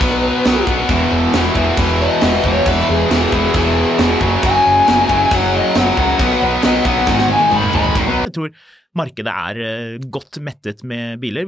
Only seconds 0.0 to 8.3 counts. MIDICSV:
0, 0, Header, 1, 5, 480
1, 0, Start_track
1, 0, Tempo, 441501
1, 978, Time_signature, 4, 2, 24, 8
1, 8970, End_track
2, 0, Start_track
2, 0, Title_t, "Lead electric guitar"
2, 0, Program_c, 0, 29
2, 0, Note_on_c, 0, 71, 106
2, 717, Note_off_c, 0, 71, 0
2, 2194, Note_on_c, 0, 75, 117
2, 2654, Note_off_c, 0, 75, 0
2, 2670, Note_on_c, 0, 73, 116
2, 2899, Note_off_c, 0, 73, 0
2, 2919, Note_on_c, 0, 71, 89
2, 3143, Note_off_c, 0, 71, 0
2, 3154, Note_on_c, 0, 68, 104
2, 4545, Note_off_c, 0, 68, 0
2, 4850, Note_on_c, 0, 80, 107
2, 5767, Note_off_c, 0, 80, 0
2, 5813, Note_on_c, 0, 78, 95
2, 6030, Note_off_c, 0, 78, 0
2, 6052, Note_on_c, 0, 75, 102
2, 6269, Note_off_c, 0, 75, 0
2, 6291, Note_on_c, 0, 78, 105
2, 6506, Note_off_c, 0, 78, 0
2, 6519, Note_on_c, 0, 78, 112
2, 6975, Note_off_c, 0, 78, 0
2, 7225, Note_on_c, 0, 75, 110
2, 7454, Note_off_c, 0, 75, 0
2, 7459, Note_on_c, 0, 78, 106
2, 7924, Note_off_c, 0, 78, 0
2, 7962, Note_on_c, 0, 80, 96
2, 8183, Note_off_c, 0, 80, 0
2, 8210, Note_on_c, 0, 83, 98
2, 8419, Note_off_c, 0, 83, 0
2, 8432, Note_on_c, 0, 83, 108
2, 8658, Note_off_c, 0, 83, 0
2, 8970, End_track
3, 0, Start_track
3, 0, Title_t, "Distorted electric guitar"
3, 0, Program_c, 1, 30
3, 1, Note_on_c, 1, 47, 100
3, 5, Note_on_c, 1, 54, 103
3, 11, Note_on_c, 1, 59, 118
3, 479, Note_off_c, 1, 47, 0
3, 489, Note_off_c, 1, 54, 0
3, 492, Note_on_c, 1, 47, 80
3, 499, Note_off_c, 1, 59, 0
3, 502, Note_on_c, 1, 54, 104
3, 503, Note_on_c, 1, 59, 98
3, 726, Note_off_c, 1, 47, 0
3, 731, Note_off_c, 1, 54, 0
3, 739, Note_on_c, 1, 47, 90
3, 744, Note_on_c, 1, 54, 93
3, 745, Note_off_c, 1, 59, 0
3, 749, Note_on_c, 1, 59, 102
3, 965, Note_off_c, 1, 47, 0
3, 967, Note_off_c, 1, 54, 0
3, 974, Note_on_c, 1, 40, 97
3, 981, Note_on_c, 1, 47, 107
3, 983, Note_on_c, 1, 52, 110
3, 1452, Note_off_c, 1, 40, 0
3, 1452, Note_off_c, 1, 47, 0
3, 1457, Note_on_c, 1, 40, 89
3, 1465, Note_on_c, 1, 47, 89
3, 1466, Note_off_c, 1, 52, 0
3, 1471, Note_on_c, 1, 52, 101
3, 1672, Note_off_c, 1, 40, 0
3, 1685, Note_on_c, 1, 40, 92
3, 1687, Note_off_c, 1, 47, 0
3, 1690, Note_off_c, 1, 52, 0
3, 1700, Note_on_c, 1, 47, 87
3, 1703, Note_on_c, 1, 52, 102
3, 1918, Note_off_c, 1, 40, 0
3, 1931, Note_on_c, 1, 40, 109
3, 1932, Note_off_c, 1, 47, 0
3, 1939, Note_off_c, 1, 52, 0
3, 1945, Note_on_c, 1, 47, 108
3, 1952, Note_on_c, 1, 52, 113
3, 2404, Note_off_c, 1, 40, 0
3, 2412, Note_off_c, 1, 47, 0
3, 2416, Note_off_c, 1, 52, 0
3, 2417, Note_on_c, 1, 40, 84
3, 2425, Note_on_c, 1, 47, 93
3, 2429, Note_on_c, 1, 52, 99
3, 2640, Note_off_c, 1, 40, 0
3, 2646, Note_off_c, 1, 47, 0
3, 2653, Note_on_c, 1, 40, 84
3, 2655, Note_off_c, 1, 52, 0
3, 2659, Note_on_c, 1, 47, 92
3, 2668, Note_on_c, 1, 52, 100
3, 2886, Note_off_c, 1, 40, 0
3, 2888, Note_off_c, 1, 47, 0
3, 2898, Note_off_c, 1, 52, 0
3, 2899, Note_on_c, 1, 40, 92
3, 2902, Note_on_c, 1, 47, 99
3, 2911, Note_on_c, 1, 52, 107
3, 3356, Note_off_c, 1, 40, 0
3, 3369, Note_on_c, 1, 40, 81
3, 3371, Note_off_c, 1, 47, 0
3, 3373, Note_off_c, 1, 52, 0
3, 3384, Note_on_c, 1, 47, 84
3, 3387, Note_on_c, 1, 52, 102
3, 3611, Note_off_c, 1, 40, 0
3, 3615, Note_off_c, 1, 47, 0
3, 3620, Note_off_c, 1, 52, 0
3, 3624, Note_on_c, 1, 40, 87
3, 3628, Note_on_c, 1, 47, 97
3, 3633, Note_on_c, 1, 52, 101
3, 3842, Note_off_c, 1, 40, 0
3, 3850, Note_off_c, 1, 47, 0
3, 3854, Note_off_c, 1, 52, 0
3, 3855, Note_on_c, 1, 40, 105
3, 3863, Note_on_c, 1, 47, 121
3, 3867, Note_on_c, 1, 52, 116
3, 4318, Note_off_c, 1, 40, 0
3, 4327, Note_off_c, 1, 47, 0
3, 4331, Note_on_c, 1, 40, 81
3, 4332, Note_off_c, 1, 52, 0
3, 4340, Note_on_c, 1, 47, 90
3, 4345, Note_on_c, 1, 52, 97
3, 4554, Note_off_c, 1, 59, 0
3, 4562, Note_off_c, 1, 40, 0
3, 4566, Note_off_c, 1, 47, 0
3, 4569, Note_off_c, 1, 52, 0
3, 4577, Note_on_c, 1, 42, 98
3, 4584, Note_on_c, 1, 49, 114
3, 4588, Note_on_c, 1, 54, 107
3, 4796, Note_off_c, 1, 42, 0
3, 4802, Note_off_c, 1, 49, 0
3, 4809, Note_on_c, 1, 42, 99
3, 4815, Note_on_c, 1, 49, 106
3, 4816, Note_off_c, 1, 54, 0
3, 4829, Note_on_c, 1, 54, 118
3, 5284, Note_off_c, 1, 42, 0
3, 5290, Note_off_c, 1, 49, 0
3, 5297, Note_on_c, 1, 42, 84
3, 5299, Note_off_c, 1, 54, 0
3, 5303, Note_on_c, 1, 49, 89
3, 5312, Note_on_c, 1, 54, 100
3, 5513, Note_off_c, 1, 42, 0
3, 5520, Note_off_c, 1, 49, 0
3, 5526, Note_off_c, 1, 54, 0
3, 5526, Note_on_c, 1, 42, 86
3, 5533, Note_on_c, 1, 49, 91
3, 5540, Note_on_c, 1, 54, 98
3, 5758, Note_off_c, 1, 42, 0
3, 5762, Note_off_c, 1, 49, 0
3, 5772, Note_on_c, 1, 42, 107
3, 5773, Note_off_c, 1, 54, 0
3, 5775, Note_on_c, 1, 49, 106
3, 5786, Note_on_c, 1, 54, 125
3, 6249, Note_off_c, 1, 42, 0
3, 6254, Note_off_c, 1, 49, 0
3, 6256, Note_off_c, 1, 54, 0
3, 6262, Note_on_c, 1, 42, 86
3, 6267, Note_on_c, 1, 49, 104
3, 6269, Note_on_c, 1, 54, 100
3, 6479, Note_off_c, 1, 42, 0
3, 6482, Note_off_c, 1, 49, 0
3, 6487, Note_off_c, 1, 54, 0
3, 6492, Note_on_c, 1, 42, 92
3, 6495, Note_on_c, 1, 49, 95
3, 6500, Note_on_c, 1, 54, 98
3, 6717, Note_off_c, 1, 49, 0
3, 6717, Note_off_c, 1, 54, 0
3, 6721, Note_off_c, 1, 42, 0
3, 6721, Note_on_c, 1, 47, 99
3, 6730, Note_on_c, 1, 54, 110
3, 6736, Note_on_c, 1, 59, 111
3, 7195, Note_off_c, 1, 47, 0
3, 7200, Note_off_c, 1, 54, 0
3, 7204, Note_off_c, 1, 59, 0
3, 7208, Note_on_c, 1, 47, 83
3, 7213, Note_on_c, 1, 54, 87
3, 7217, Note_on_c, 1, 59, 95
3, 7433, Note_off_c, 1, 47, 0
3, 7442, Note_off_c, 1, 54, 0
3, 7446, Note_off_c, 1, 59, 0
3, 7446, Note_on_c, 1, 47, 90
3, 7455, Note_on_c, 1, 54, 94
3, 7459, Note_on_c, 1, 59, 98
3, 7677, Note_off_c, 1, 47, 0
3, 7682, Note_off_c, 1, 54, 0
3, 7683, Note_on_c, 1, 44, 113
3, 7684, Note_off_c, 1, 59, 0
3, 7690, Note_on_c, 1, 51, 100
3, 7696, Note_on_c, 1, 56, 116
3, 8148, Note_off_c, 1, 44, 0
3, 8159, Note_off_c, 1, 51, 0
3, 8161, Note_off_c, 1, 56, 0
3, 8161, Note_on_c, 1, 44, 90
3, 8172, Note_on_c, 1, 51, 98
3, 8174, Note_on_c, 1, 56, 93
3, 8401, Note_off_c, 1, 44, 0
3, 8408, Note_off_c, 1, 51, 0
3, 8414, Note_on_c, 1, 44, 91
3, 8415, Note_off_c, 1, 56, 0
3, 8421, Note_on_c, 1, 51, 101
3, 8428, Note_on_c, 1, 56, 105
3, 8641, Note_off_c, 1, 44, 0
3, 8645, Note_off_c, 1, 51, 0
3, 8648, Note_off_c, 1, 56, 0
3, 8657, Note_on_c, 1, 44, 98
3, 8665, Note_on_c, 1, 51, 113
3, 8767, Note_off_c, 1, 51, 0
3, 8770, Note_off_c, 1, 44, 0
3, 8771, Note_on_c, 1, 47, 98
3, 8775, Note_on_c, 1, 54, 93
3, 8779, Note_on_c, 1, 59, 99
3, 8970, Note_off_c, 1, 47, 0
3, 8970, Note_off_c, 1, 54, 0
3, 8970, Note_off_c, 1, 59, 0
3, 8970, End_track
4, 0, Start_track
4, 0, Title_t, "Picked electric bass"
4, 0, Program_c, 2, 34
4, 5, Note_on_c, 2, 35, 96
4, 317, Note_off_c, 2, 35, 0
4, 498, Note_on_c, 2, 35, 91
4, 652, Note_off_c, 2, 35, 0
4, 728, Note_on_c, 2, 35, 88
4, 886, Note_off_c, 2, 35, 0
4, 967, Note_on_c, 2, 28, 94
4, 1125, Note_off_c, 2, 28, 0
4, 1208, Note_on_c, 2, 28, 88
4, 1366, Note_off_c, 2, 28, 0
4, 1446, Note_on_c, 2, 28, 95
4, 1605, Note_off_c, 2, 28, 0
4, 1686, Note_on_c, 2, 28, 96
4, 1845, Note_off_c, 2, 28, 0
4, 1930, Note_on_c, 2, 28, 97
4, 2242, Note_off_c, 2, 28, 0
4, 2417, Note_on_c, 2, 28, 93
4, 2572, Note_off_c, 2, 28, 0
4, 2653, Note_on_c, 2, 28, 89
4, 2810, Note_off_c, 2, 28, 0
4, 2895, Note_on_c, 2, 28, 95
4, 3051, Note_off_c, 2, 28, 0
4, 3136, Note_on_c, 2, 28, 93
4, 3292, Note_off_c, 2, 28, 0
4, 3372, Note_on_c, 2, 28, 101
4, 3529, Note_off_c, 2, 28, 0
4, 3613, Note_on_c, 2, 28, 101
4, 3770, Note_off_c, 2, 28, 0
4, 3850, Note_on_c, 2, 28, 92
4, 4162, Note_off_c, 2, 28, 0
4, 4336, Note_on_c, 2, 28, 98
4, 4492, Note_off_c, 2, 28, 0
4, 4574, Note_on_c, 2, 30, 88
4, 4730, Note_off_c, 2, 30, 0
4, 4821, Note_on_c, 2, 30, 94
4, 4975, Note_off_c, 2, 30, 0
4, 5063, Note_on_c, 2, 30, 91
4, 5216, Note_off_c, 2, 30, 0
4, 5308, Note_on_c, 2, 30, 93
4, 5459, Note_off_c, 2, 30, 0
4, 5538, Note_on_c, 2, 30, 97
4, 5693, Note_off_c, 2, 30, 0
4, 5777, Note_on_c, 2, 30, 101
4, 6086, Note_off_c, 2, 30, 0
4, 6258, Note_on_c, 2, 30, 95
4, 6413, Note_off_c, 2, 30, 0
4, 6494, Note_on_c, 2, 37, 90
4, 6650, Note_off_c, 2, 37, 0
4, 6730, Note_on_c, 2, 35, 101
4, 6887, Note_off_c, 2, 35, 0
4, 6987, Note_on_c, 2, 35, 97
4, 7138, Note_off_c, 2, 35, 0
4, 7221, Note_on_c, 2, 35, 97
4, 7374, Note_off_c, 2, 35, 0
4, 7447, Note_on_c, 2, 35, 89
4, 7682, Note_on_c, 2, 32, 99
4, 7699, Note_off_c, 2, 35, 0
4, 7995, Note_off_c, 2, 32, 0
4, 8168, Note_on_c, 2, 32, 98
4, 8325, Note_off_c, 2, 32, 0
4, 8414, Note_on_c, 2, 32, 88
4, 8569, Note_off_c, 2, 32, 0
4, 8645, Note_on_c, 2, 32, 94
4, 8762, Note_off_c, 2, 32, 0
4, 8779, Note_on_c, 2, 35, 95
4, 8970, Note_off_c, 2, 35, 0
4, 8970, End_track
5, 0, Start_track
5, 0, Title_t, "Drums"
5, 9, Note_on_c, 9, 36, 116
5, 9, Note_on_c, 9, 49, 66
5, 118, Note_off_c, 9, 36, 0
5, 118, Note_off_c, 9, 49, 0
5, 486, Note_on_c, 9, 49, 63
5, 495, Note_on_c, 9, 38, 112
5, 595, Note_off_c, 9, 49, 0
5, 604, Note_off_c, 9, 38, 0
5, 729, Note_on_c, 9, 36, 91
5, 838, Note_off_c, 9, 36, 0
5, 965, Note_on_c, 9, 49, 66
5, 968, Note_on_c, 9, 36, 115
5, 1073, Note_off_c, 9, 49, 0
5, 1077, Note_off_c, 9, 36, 0
5, 1447, Note_on_c, 9, 49, 65
5, 1456, Note_on_c, 9, 38, 113
5, 1556, Note_off_c, 9, 49, 0
5, 1565, Note_off_c, 9, 38, 0
5, 1688, Note_on_c, 9, 36, 84
5, 1797, Note_off_c, 9, 36, 0
5, 1923, Note_on_c, 9, 49, 71
5, 1929, Note_on_c, 9, 36, 122
5, 2032, Note_off_c, 9, 49, 0
5, 2038, Note_off_c, 9, 36, 0
5, 2404, Note_on_c, 9, 49, 70
5, 2412, Note_on_c, 9, 38, 113
5, 2513, Note_off_c, 9, 49, 0
5, 2521, Note_off_c, 9, 38, 0
5, 2650, Note_on_c, 9, 36, 91
5, 2758, Note_off_c, 9, 36, 0
5, 2891, Note_on_c, 9, 49, 73
5, 2893, Note_on_c, 9, 36, 119
5, 3000, Note_off_c, 9, 49, 0
5, 3001, Note_off_c, 9, 36, 0
5, 3375, Note_on_c, 9, 49, 72
5, 3384, Note_on_c, 9, 38, 112
5, 3484, Note_off_c, 9, 49, 0
5, 3493, Note_off_c, 9, 38, 0
5, 3614, Note_on_c, 9, 36, 93
5, 3722, Note_off_c, 9, 36, 0
5, 3845, Note_on_c, 9, 49, 70
5, 3853, Note_on_c, 9, 36, 117
5, 3954, Note_off_c, 9, 49, 0
5, 3962, Note_off_c, 9, 36, 0
5, 4332, Note_on_c, 9, 49, 68
5, 4340, Note_on_c, 9, 38, 118
5, 4440, Note_off_c, 9, 49, 0
5, 4449, Note_off_c, 9, 38, 0
5, 4576, Note_on_c, 9, 36, 91
5, 4685, Note_off_c, 9, 36, 0
5, 4815, Note_on_c, 9, 49, 65
5, 4818, Note_on_c, 9, 36, 114
5, 4924, Note_off_c, 9, 49, 0
5, 4926, Note_off_c, 9, 36, 0
5, 5298, Note_on_c, 9, 49, 61
5, 5306, Note_on_c, 9, 38, 109
5, 5406, Note_off_c, 9, 49, 0
5, 5415, Note_off_c, 9, 38, 0
5, 5538, Note_on_c, 9, 36, 92
5, 5647, Note_off_c, 9, 36, 0
5, 5777, Note_on_c, 9, 36, 111
5, 5777, Note_on_c, 9, 49, 65
5, 5885, Note_off_c, 9, 49, 0
5, 5886, Note_off_c, 9, 36, 0
5, 6249, Note_on_c, 9, 49, 65
5, 6257, Note_on_c, 9, 38, 110
5, 6358, Note_off_c, 9, 49, 0
5, 6366, Note_off_c, 9, 38, 0
5, 6494, Note_on_c, 9, 36, 92
5, 6603, Note_off_c, 9, 36, 0
5, 6734, Note_on_c, 9, 36, 117
5, 6734, Note_on_c, 9, 49, 73
5, 6843, Note_off_c, 9, 36, 0
5, 6843, Note_off_c, 9, 49, 0
5, 7202, Note_on_c, 9, 49, 68
5, 7210, Note_on_c, 9, 38, 116
5, 7310, Note_off_c, 9, 49, 0
5, 7319, Note_off_c, 9, 38, 0
5, 7449, Note_on_c, 9, 36, 92
5, 7557, Note_off_c, 9, 36, 0
5, 7687, Note_on_c, 9, 36, 116
5, 7693, Note_on_c, 9, 38, 72
5, 7796, Note_off_c, 9, 36, 0
5, 7802, Note_off_c, 9, 38, 0
5, 7815, Note_on_c, 9, 38, 65
5, 7921, Note_on_c, 9, 48, 87
5, 7924, Note_off_c, 9, 38, 0
5, 8030, Note_off_c, 9, 48, 0
5, 8046, Note_on_c, 9, 48, 77
5, 8155, Note_off_c, 9, 48, 0
5, 8169, Note_on_c, 9, 47, 99
5, 8278, Note_off_c, 9, 47, 0
5, 8289, Note_on_c, 9, 45, 82
5, 8397, Note_off_c, 9, 45, 0
5, 8409, Note_on_c, 9, 43, 109
5, 8518, Note_off_c, 9, 43, 0
5, 8527, Note_on_c, 9, 43, 88
5, 8636, Note_off_c, 9, 43, 0
5, 8648, Note_on_c, 9, 36, 108
5, 8652, Note_on_c, 9, 49, 60
5, 8756, Note_off_c, 9, 36, 0
5, 8760, Note_off_c, 9, 49, 0
5, 8970, End_track
0, 0, End_of_file